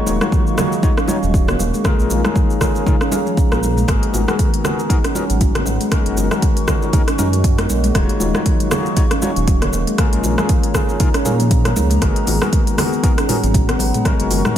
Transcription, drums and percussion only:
0.06 high bongo, high conga, cabasa
0.21 cross-stick, low bongo, high conga, cabasa
0.32 kick, cabasa
0.47 cabasa
0.58 cross-stick, high bongo, low bongo, low conga, cabasa
0.72 cabasa
0.82 kick, high conga, cabasa
0.98 cross-stick, cabasa
1.08 high bongo, high conga, cabasa
1.23 cabasa
1.34 kick, high conga, cabasa
1.48 cross-stick, low conga, cabasa
1.59 low bongo, cabasa
1.74 cabasa
1.84 kick, cross-stick, low bongo, low conga, cabasa
1.99 cabasa
2.10 high bongo, high conga, cabasa
2.24 cross-stick, low bongo, high conga, cabasa
2.36 kick, cabasa
2.50 cabasa
2.61 kick, cross-stick, high bongo, low bongo, low conga, cabasa
2.75 high bongo, cabasa
2.87 kick, low conga, cabasa
3.01 cross-stick, cabasa
3.12 low bongo, high conga, cabasa
3.27 cabasa
3.37 kick, cabasa
3.52 cross-stick, high bongo, high conga, cabasa
3.63 high conga, cabasa
3.77 high conga, cabasa
3.88 kick, cross-stick, closed hi-hat, low bongo, low conga, cabasa
4.03 closed hi-hat
4.14 high bongo, high conga, cabasa
4.28 cross-stick, low bongo, high conga, cabasa
4.39 kick, closed hi-hat, cabasa
4.54 closed hi-hat, cabasa
4.65 cross-stick, high bongo, low bongo, low conga, cabasa
4.79 cabasa
4.90 kick, closed hi-hat, high conga, cabasa
5.04 cross-stick, closed hi-hat, cabasa
5.15 high bongo, high conga, cabasa
5.30 closed hi-hat, cabasa
5.41 kick, closed hi-hat, high conga, cabasa
5.55 cross-stick, closed hi-hat, low conga, cabasa
5.66 low bongo, cabasa
5.81 closed hi-hat, cabasa
5.92 kick, cross-stick, closed hi-hat, low bongo, low conga, cabasa
6.06 closed hi-hat
6.17 high bongo, cabasa
6.31 cross-stick, low bongo, high conga, cabasa
6.42 kick, closed hi-hat, cabasa
6.57 closed hi-hat, cabasa
6.68 kick, cross-stick, high bongo, low bongo, low conga, cabasa
6.82 high bongo, cabasa
6.93 kick, closed hi-hat, low conga, cabasa
7.08 cross-stick, closed hi-hat, cabasa
7.18 low bongo, high conga, cabasa
7.33 closed hi-hat, cabasa
7.44 kick, closed hi-hat, cabasa
7.58 cross-stick, closed hi-hat, high bongo, high conga, cabasa
7.70 high conga, cabasa
7.84 closed hi-hat, high conga, cabasa
7.95 kick, cross-stick, closed hi-hat, low bongo, low conga, cabasa
8.09 closed hi-hat
8.20 high bongo, high conga, cabasa
8.34 cross-stick, low bongo, high conga, cabasa
8.46 kick, closed hi-hat, cabasa
8.60 closed hi-hat, cabasa
8.71 cross-stick, high bongo, low bongo, low conga, cabasa
8.86 cabasa
8.96 kick, closed hi-hat, high conga, cabasa
9.11 cross-stick, closed hi-hat, cabasa
9.22 high bongo, high conga, cabasa
9.36 closed hi-hat, cabasa
9.47 kick, closed hi-hat, high conga, cabasa
9.62 cross-stick, closed hi-hat, low conga, cabasa
9.73 low bongo, cabasa
9.87 closed hi-hat, cabasa
9.98 kick, cross-stick, closed hi-hat, low bongo, low conga, cabasa
10.13 closed hi-hat
10.24 high bongo, cabasa
10.38 cross-stick, low bongo, high conga, cabasa
10.49 kick, closed hi-hat, cabasa
10.63 closed hi-hat, cabasa
10.74 kick, cross-stick, high bongo, low bongo, low conga, cabasa
10.89 high bongo, cabasa
11.00 kick, closed hi-hat, low conga, cabasa
11.14 cross-stick, closed hi-hat, cabasa
11.25 low bongo, high conga, cabasa
11.40 closed hi-hat, cabasa
11.51 kick, closed hi-hat, cabasa
11.65 cross-stick, closed hi-hat, high bongo, high conga, cabasa
11.76 high conga, cabasa
11.90 closed hi-hat, high conga, cabasa
12.02 kick, cross-stick, closed hi-hat, low bongo, low conga, cabasa
12.16 closed hi-hat
12.27 open hi-hat, high bongo, high conga, cabasa
12.41 cross-stick, low bongo, high conga, cabasa
12.53 kick, closed hi-hat, cabasa
12.67 closed hi-hat, cabasa
12.78 cross-stick, open hi-hat, high bongo, low bongo, low conga, cabasa
12.93 cabasa
13.03 kick, closed hi-hat, high conga, cabasa
13.18 cross-stick, closed hi-hat, cabasa
13.29 mid tom, open hi-hat, high bongo, high conga, cabasa
13.44 closed hi-hat, cabasa
13.54 kick, closed hi-hat, mid tom, high conga, cabasa
13.69 cross-stick, closed hi-hat, low conga, cabasa
13.79 open hi-hat, low bongo, cabasa
13.94 closed hi-hat, mid tom, cabasa
14.05 kick, cross-stick, closed hi-hat, low bongo, low conga, cabasa
14.20 closed hi-hat
14.31 open hi-hat, high bongo, cabasa
14.45 cross-stick, mid tom, low bongo, high conga, cabasa

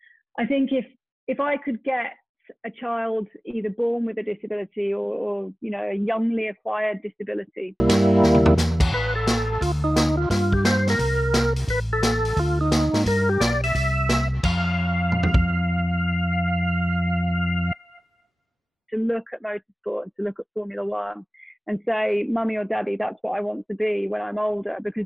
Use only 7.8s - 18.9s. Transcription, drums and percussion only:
7.89 kick, snare, hi-hat pedal, ride
8.23 snare
8.34 high tom
8.46 floor tom
8.58 snare, hi-hat pedal
8.80 kick, crash
8.92 kick
9.27 snare, closed hi-hat
9.61 kick, open hi-hat
9.96 snare, closed hi-hat
10.30 kick, snare, open hi-hat
10.52 kick
10.65 snare, closed hi-hat
10.87 snare, open hi-hat
10.99 kick, open hi-hat
11.34 snare, closed hi-hat
11.56 open hi-hat
11.68 kick, open hi-hat
12.03 snare, closed hi-hat
12.25 open hi-hat
12.37 kick, open hi-hat
12.72 snare, closed hi-hat
12.94 snare, open hi-hat
13.06 kick, open hi-hat
13.41 snare, closed hi-hat
13.63 open hi-hat
13.75 kick, open hi-hat
14.09 snare, closed hi-hat
14.43 kick, crash
15.12 mid tom
15.23 floor tom
15.34 kick

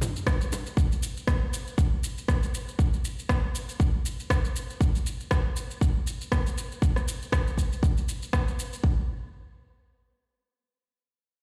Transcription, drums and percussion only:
0.01 mid tom, high bongo, low bongo, shaker
0.16 shaker
0.27 kick, cross-stick, low bongo, shaker
0.41 shaker
0.52 high bongo, low bongo, shaker
0.66 shaker
0.77 kick, shaker
0.92 shaker
1.03 shaker
1.17 shaker
1.27 kick, cross-stick, shaker
1.53 shaker
1.67 shaker
1.78 kick, shaker
2.04 shaker
2.18 shaker
2.28 kick, cross-stick, shaker
2.43 shaker
2.54 shaker
2.68 shaker
2.79 kick, shaker
2.94 shaker
3.05 shaker
3.19 shaker
3.29 kick, cross-stick, shaker
3.55 shaker
3.69 shaker
3.80 kick, shaker
4.06 shaker
4.20 shaker
4.30 kick, cross-stick, shaker
4.45 shaker
4.56 shaker
4.70 shaker
4.81 kick, shaker
4.95 shaker
5.06 shaker
5.20 shaker
5.31 kick, cross-stick, shaker
5.56 shaker
5.71 shaker
5.81 kick, shaker
6.07 shaker
6.21 shaker
6.32 kick, cross-stick, shaker
6.47 shaker
6.58 shaker
6.72 shaker
6.82 kick, shaker
6.96 cross-stick, shaker
7.08 shaker
7.22 shaker
7.32 kick, cross-stick, shaker
7.47 shaker
7.58 kick, shaker
7.73 shaker
7.83 kick, shaker
7.97 shaker
8.09 shaker
8.23 shaker
8.33 kick, cross-stick, shaker
8.48 shaker
8.59 shaker
8.73 shaker
8.84 kick

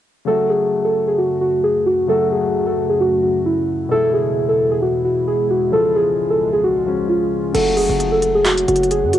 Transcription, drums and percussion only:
7.55 closed hi-hat, crash
7.77 open hi-hat
8.00 closed hi-hat
8.22 closed hi-hat
8.46 clap, closed hi-hat
8.58 closed hi-hat
8.68 closed hi-hat
8.76 closed hi-hat
8.83 closed hi-hat
8.91 closed hi-hat
9.13 closed hi-hat

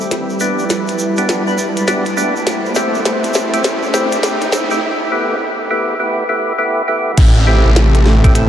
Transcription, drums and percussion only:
0.00 shaker
0.11 snare, closed hi-hat, shaker
0.29 shaker
0.40 shaker
0.59 shaker
0.70 snare, closed hi-hat, shaker
0.87 closed hi-hat, shaker
0.99 shaker
1.17 closed hi-hat, shaker
1.29 snare, closed hi-hat, shaker
1.47 shaker
1.58 shaker
1.77 closed hi-hat, shaker
1.87 snare, closed hi-hat, shaker
2.05 closed hi-hat, shaker
2.17 shaker
2.36 shaker
2.47 snare, closed hi-hat, shaker
2.66 shaker
2.75 snare, shaker
2.95 shaker
3.05 snare, closed hi-hat, shaker
3.24 closed hi-hat, shaker
3.33 snare, shaker
3.54 closed hi-hat, shaker
3.64 snare, closed hi-hat, shaker
3.83 shaker
3.94 snare, shaker
4.12 closed hi-hat, shaker
4.23 snare, closed hi-hat, shaker
4.41 closed hi-hat, shaker
4.52 snare, shaker
4.71 shaker
7.18 kick, closed hi-hat, crash
7.76 snare, closed hi-hat
7.95 closed hi-hat
8.06 snare
8.24 kick, closed hi-hat
8.35 closed hi-hat

